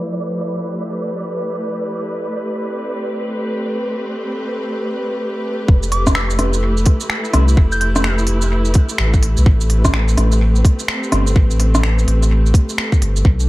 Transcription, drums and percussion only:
5.68 kick loud
5.83 shaker soft
5.92 open hi-hat medium
6.07 kick medium
6.07 cross-stick medium
6.07 shaker medium
6.15 finger snap loud
6.30 shaker soft
6.39 cross-stick medium
6.39 open hi-hat medium
6.53 shaker medium
6.77 shaker soft
6.86 kick loud
6.86 open hi-hat medium
7.01 shaker medium
7.10 finger snap loud
7.25 shaker soft
7.33 cross-stick medium
7.33 open hi-hat medium
7.48 shaker medium
7.57 kick loud
7.72 shaker soft
7.81 open hi-hat medium
7.96 cross-stick medium
7.96 shaker medium
8.04 finger snap loud
8.18 shaker soft
8.27 open hi-hat medium
8.42 shaker medium
8.65 shaker soft
8.74 kick loud
8.74 open hi-hat medium
8.89 shaker medium
8.98 finger snap loud
9.14 kick loud
9.14 shaker soft
9.23 open hi-hat medium
9.37 shaker medium
9.46 kick loud
9.61 shaker soft
9.70 open hi-hat medium
9.85 kick medium
9.85 cross-stick medium
9.85 shaker medium
9.94 finger snap loud
10.08 shaker soft
10.18 cross-stick medium
10.18 open hi-hat medium
10.32 shaker medium
10.56 shaker soft
10.65 kick loud
10.65 open hi-hat medium
10.79 shaker medium
10.88 finger snap loud
11.03 shaker soft
11.12 cross-stick medium
11.12 open hi-hat medium
11.27 shaker medium
11.36 kick loud
11.51 shaker soft
11.60 open hi-hat medium
11.75 cross-stick medium
11.75 shaker medium
11.84 finger snap loud
11.99 shaker soft
12.08 open hi-hat medium
12.23 shaker medium
12.46 shaker soft
12.54 kick loud
12.54 open hi-hat medium
12.69 shaker medium
12.78 finger snap loud
12.92 kick loud
12.92 shaker soft
13.02 open hi-hat medium
13.16 shaker medium
13.25 kick loud
13.40 shaker soft

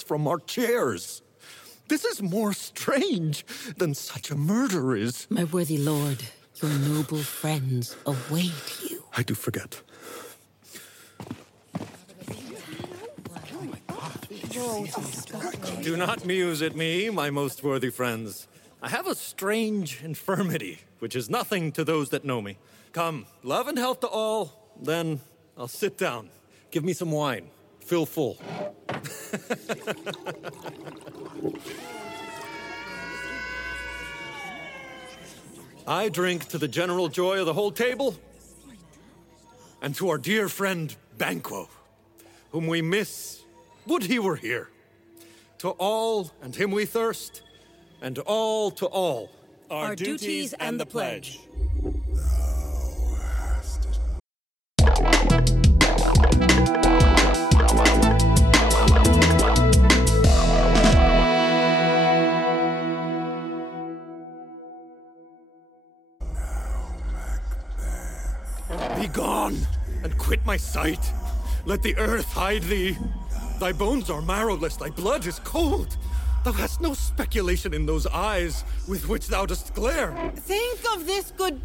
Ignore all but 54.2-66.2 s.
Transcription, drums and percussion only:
54.79 kick loud
54.79 closed hi-hat loud
54.87 cross-stick medium
54.96 closed hi-hat medium
55.13 snare loud
55.13 closed hi-hat loud
55.30 closed hi-hat medium
55.38 cross-stick soft
55.47 closed hi-hat loud
55.64 kick loud
55.64 closed hi-hat medium
55.81 snare loud
55.81 closed hi-hat loud
55.90 cross-stick soft
55.98 open hi-hat medium
56.15 kick loud
56.15 closed hi-hat loud
56.24 cross-stick medium
56.32 kick medium
56.32 closed hi-hat medium
56.49 snare loud
56.49 closed hi-hat medium
56.58 cross-stick medium
56.66 closed hi-hat medium
56.75 cross-stick soft
56.83 closed hi-hat medium
57.00 kick loud
57.00 closed hi-hat medium
57.17 snare loud
57.17 closed hi-hat medium
57.34 open hi-hat medium
57.51 kick loud
57.51 closed hi-hat medium
57.60 cross-stick medium
57.68 closed hi-hat medium
57.68 cabasa medium
57.77 cabasa soft
57.85 snare loud
57.85 closed hi-hat medium
57.94 cabasa soft
58.03 closed hi-hat medium
58.03 cabasa medium
58.11 cross-stick soft
58.20 closed hi-hat medium
58.20 cabasa soft
58.37 kick loud
58.37 closed hi-hat medium
58.37 cabasa medium
58.54 snare loud
58.54 closed hi-hat medium
58.62 cross-stick soft
58.71 open hi-hat medium
58.71 cabasa medium
58.88 kick loud
58.88 closed hi-hat medium
58.96 cross-stick medium
59.05 kick medium
59.05 closed hi-hat medium
59.05 cabasa medium
59.13 cabasa soft
59.22 snare loud
59.22 closed hi-hat medium
59.30 cross-stick medium
59.30 cabasa soft
59.39 closed hi-hat medium
59.39 cabasa medium
59.47 cross-stick soft
59.56 closed hi-hat medium
59.56 cabasa soft
59.73 kick loud
59.73 closed hi-hat medium
59.73 cabasa medium
59.90 snare loud
59.90 closed hi-hat medium
60.07 open hi-hat medium
60.07 cabasa medium
60.24 kick loud
60.24 crash medium
60.75 snare medium
60.84 snare medium
60.92 kick medium

